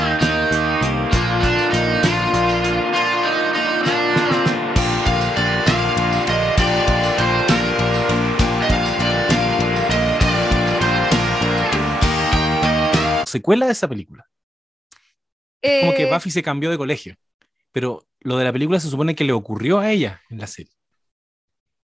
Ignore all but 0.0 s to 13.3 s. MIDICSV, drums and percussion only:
0, 0, Header, 1, 2, 480
1, 0, Start_track
1, 0, Tempo, 605449
1, 895, Time_signature, 6, 3, 24, 8
1, 10510, End_track
2, 0, Start_track
2, 0, Title_t, "Drums"
2, 174, Note_on_c, 9, 42, 88
2, 179, Note_on_c, 9, 38, 110
2, 253, Note_off_c, 9, 42, 0
2, 258, Note_off_c, 9, 38, 0
2, 416, Note_on_c, 9, 42, 69
2, 495, Note_off_c, 9, 42, 0
2, 654, Note_on_c, 9, 42, 79
2, 734, Note_off_c, 9, 42, 0
2, 895, Note_on_c, 9, 36, 122
2, 896, Note_on_c, 9, 42, 104
2, 899, Note_on_c, 9, 54, 85
2, 975, Note_off_c, 9, 36, 0
2, 975, Note_off_c, 9, 42, 0
2, 978, Note_off_c, 9, 54, 0
2, 1136, Note_on_c, 9, 36, 80
2, 1139, Note_on_c, 9, 42, 68
2, 1139, Note_on_c, 9, 54, 29
2, 1215, Note_off_c, 9, 36, 0
2, 1218, Note_off_c, 9, 42, 0
2, 1218, Note_off_c, 9, 54, 0
2, 1257, Note_on_c, 9, 54, 72
2, 1336, Note_off_c, 9, 54, 0
2, 1378, Note_on_c, 9, 42, 70
2, 1378, Note_on_c, 9, 54, 25
2, 1457, Note_off_c, 9, 42, 0
2, 1457, Note_off_c, 9, 54, 0
2, 1500, Note_on_c, 9, 54, 26
2, 1579, Note_off_c, 9, 54, 0
2, 1611, Note_on_c, 9, 42, 93
2, 1615, Note_on_c, 9, 38, 108
2, 1615, Note_on_c, 9, 54, 93
2, 1690, Note_off_c, 9, 42, 0
2, 1695, Note_off_c, 9, 38, 0
2, 1695, Note_off_c, 9, 54, 0
2, 1734, Note_on_c, 9, 54, 30
2, 1814, Note_off_c, 9, 54, 0
2, 1854, Note_on_c, 9, 42, 74
2, 1855, Note_on_c, 9, 54, 27
2, 1934, Note_off_c, 9, 42, 0
2, 1934, Note_off_c, 9, 54, 0
2, 1973, Note_on_c, 9, 54, 78
2, 2053, Note_off_c, 9, 54, 0
2, 2093, Note_on_c, 9, 54, 29
2, 2097, Note_on_c, 9, 42, 73
2, 2172, Note_off_c, 9, 54, 0
2, 2176, Note_off_c, 9, 42, 0
2, 3061, Note_on_c, 9, 38, 54
2, 3140, Note_off_c, 9, 38, 0
2, 3298, Note_on_c, 9, 38, 81
2, 3377, Note_off_c, 9, 38, 0
2, 3416, Note_on_c, 9, 38, 71
2, 3496, Note_off_c, 9, 38, 0
2, 3535, Note_on_c, 9, 38, 101
2, 3615, Note_off_c, 9, 38, 0
2, 3775, Note_on_c, 9, 36, 126
2, 3775, Note_on_c, 9, 49, 127
2, 3775, Note_on_c, 9, 54, 86
2, 3854, Note_off_c, 9, 36, 0
2, 3854, Note_off_c, 9, 49, 0
2, 3854, Note_off_c, 9, 54, 0
2, 3895, Note_on_c, 9, 54, 30
2, 3974, Note_off_c, 9, 54, 0
2, 4015, Note_on_c, 9, 36, 83
2, 4015, Note_on_c, 9, 51, 78
2, 4016, Note_on_c, 9, 54, 28
2, 4094, Note_off_c, 9, 36, 0
2, 4094, Note_off_c, 9, 51, 0
2, 4095, Note_off_c, 9, 54, 0
2, 4132, Note_on_c, 9, 54, 80
2, 4211, Note_off_c, 9, 54, 0
2, 4254, Note_on_c, 9, 51, 69
2, 4333, Note_off_c, 9, 51, 0
2, 4489, Note_on_c, 9, 54, 98
2, 4497, Note_on_c, 9, 51, 106
2, 4502, Note_on_c, 9, 38, 109
2, 4568, Note_off_c, 9, 54, 0
2, 4577, Note_off_c, 9, 51, 0
2, 4581, Note_off_c, 9, 38, 0
2, 4733, Note_on_c, 9, 54, 31
2, 4736, Note_on_c, 9, 51, 82
2, 4812, Note_off_c, 9, 54, 0
2, 4815, Note_off_c, 9, 51, 0
2, 4856, Note_on_c, 9, 54, 78
2, 4935, Note_off_c, 9, 54, 0
2, 4972, Note_on_c, 9, 51, 80
2, 5051, Note_off_c, 9, 51, 0
2, 5097, Note_on_c, 9, 54, 31
2, 5176, Note_off_c, 9, 54, 0
2, 5213, Note_on_c, 9, 51, 122
2, 5214, Note_on_c, 9, 36, 111
2, 5214, Note_on_c, 9, 54, 92
2, 5292, Note_off_c, 9, 51, 0
2, 5294, Note_off_c, 9, 36, 0
2, 5294, Note_off_c, 9, 54, 0
2, 5333, Note_on_c, 9, 54, 33
2, 5412, Note_off_c, 9, 54, 0
2, 5451, Note_on_c, 9, 51, 79
2, 5454, Note_on_c, 9, 36, 75
2, 5458, Note_on_c, 9, 54, 30
2, 5530, Note_off_c, 9, 51, 0
2, 5533, Note_off_c, 9, 36, 0
2, 5538, Note_off_c, 9, 54, 0
2, 5577, Note_on_c, 9, 54, 86
2, 5656, Note_off_c, 9, 54, 0
2, 5694, Note_on_c, 9, 51, 77
2, 5774, Note_off_c, 9, 51, 0
2, 5933, Note_on_c, 9, 51, 102
2, 5934, Note_on_c, 9, 54, 106
2, 5938, Note_on_c, 9, 38, 117
2, 6013, Note_off_c, 9, 51, 0
2, 6013, Note_off_c, 9, 54, 0
2, 6017, Note_off_c, 9, 38, 0
2, 6175, Note_on_c, 9, 51, 74
2, 6175, Note_on_c, 9, 54, 34
2, 6254, Note_off_c, 9, 51, 0
2, 6254, Note_off_c, 9, 54, 0
2, 6295, Note_on_c, 9, 54, 78
2, 6374, Note_off_c, 9, 54, 0
2, 6416, Note_on_c, 9, 51, 81
2, 6495, Note_off_c, 9, 51, 0
2, 6536, Note_on_c, 9, 54, 35
2, 6615, Note_off_c, 9, 54, 0
2, 6652, Note_on_c, 9, 51, 109
2, 6654, Note_on_c, 9, 36, 127
2, 6657, Note_on_c, 9, 54, 98
2, 6732, Note_off_c, 9, 51, 0
2, 6734, Note_off_c, 9, 36, 0
2, 6737, Note_off_c, 9, 54, 0
2, 6779, Note_on_c, 9, 54, 36
2, 6859, Note_off_c, 9, 54, 0
2, 6895, Note_on_c, 9, 36, 70
2, 6896, Note_on_c, 9, 51, 69
2, 6900, Note_on_c, 9, 54, 28
2, 6974, Note_off_c, 9, 36, 0
2, 6976, Note_off_c, 9, 51, 0
2, 6979, Note_off_c, 9, 54, 0
2, 7022, Note_on_c, 9, 54, 89
2, 7102, Note_off_c, 9, 54, 0
2, 7136, Note_on_c, 9, 51, 76
2, 7215, Note_off_c, 9, 51, 0
2, 7374, Note_on_c, 9, 51, 94
2, 7379, Note_on_c, 9, 38, 110
2, 7380, Note_on_c, 9, 54, 107
2, 7453, Note_off_c, 9, 51, 0
2, 7458, Note_off_c, 9, 38, 0
2, 7459, Note_off_c, 9, 54, 0
2, 7613, Note_on_c, 9, 51, 73
2, 7622, Note_on_c, 9, 54, 30
2, 7692, Note_off_c, 9, 51, 0
2, 7701, Note_off_c, 9, 54, 0
2, 7739, Note_on_c, 9, 54, 77
2, 7819, Note_off_c, 9, 54, 0
2, 7859, Note_on_c, 9, 51, 81
2, 7938, Note_off_c, 9, 51, 0
2, 7983, Note_on_c, 9, 54, 34
2, 8063, Note_off_c, 9, 54, 0
2, 8095, Note_on_c, 9, 36, 127
2, 8097, Note_on_c, 9, 54, 85
2, 8098, Note_on_c, 9, 51, 116
2, 8174, Note_off_c, 9, 36, 0
2, 8176, Note_off_c, 9, 54, 0
2, 8177, Note_off_c, 9, 51, 0
2, 8335, Note_on_c, 9, 36, 76
2, 8338, Note_on_c, 9, 51, 77
2, 8414, Note_off_c, 9, 36, 0
2, 8418, Note_off_c, 9, 51, 0
2, 8461, Note_on_c, 9, 54, 72
2, 8540, Note_off_c, 9, 54, 0
2, 8574, Note_on_c, 9, 51, 81
2, 8653, Note_off_c, 9, 51, 0
2, 8812, Note_on_c, 9, 51, 110
2, 8816, Note_on_c, 9, 54, 95
2, 8817, Note_on_c, 9, 38, 115
2, 8891, Note_off_c, 9, 51, 0
2, 8895, Note_off_c, 9, 54, 0
2, 8896, Note_off_c, 9, 38, 0
2, 8939, Note_on_c, 9, 54, 29
2, 9019, Note_off_c, 9, 54, 0
2, 9052, Note_on_c, 9, 51, 80
2, 9132, Note_off_c, 9, 51, 0
2, 9176, Note_on_c, 9, 54, 66
2, 9255, Note_off_c, 9, 54, 0
2, 9296, Note_on_c, 9, 51, 90
2, 9375, Note_off_c, 9, 51, 0
2, 9417, Note_on_c, 9, 54, 30
2, 9496, Note_off_c, 9, 54, 0
2, 9533, Note_on_c, 9, 36, 127
2, 9533, Note_on_c, 9, 57, 103
2, 9539, Note_on_c, 9, 54, 90
2, 9612, Note_off_c, 9, 36, 0
2, 9612, Note_off_c, 9, 57, 0
2, 9618, Note_off_c, 9, 54, 0
2, 9659, Note_on_c, 9, 54, 32
2, 9738, Note_off_c, 9, 54, 0
2, 9772, Note_on_c, 9, 51, 75
2, 9773, Note_on_c, 9, 36, 72
2, 9780, Note_on_c, 9, 54, 25
2, 9851, Note_off_c, 9, 51, 0
2, 9852, Note_off_c, 9, 36, 0
2, 9859, Note_off_c, 9, 54, 0
2, 10012, Note_on_c, 9, 51, 74
2, 10091, Note_off_c, 9, 51, 0
2, 10255, Note_on_c, 9, 51, 100
2, 10258, Note_on_c, 9, 54, 99
2, 10259, Note_on_c, 9, 38, 105
2, 10334, Note_off_c, 9, 51, 0
2, 10338, Note_off_c, 9, 54, 0
2, 10339, Note_off_c, 9, 38, 0
2, 10510, End_track
0, 0, End_of_file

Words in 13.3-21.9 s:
secuela de esa película. Es como que eh, Buffy se cambió de colegio, pero lo de la película se supone que le ocurrió a ella en la serie.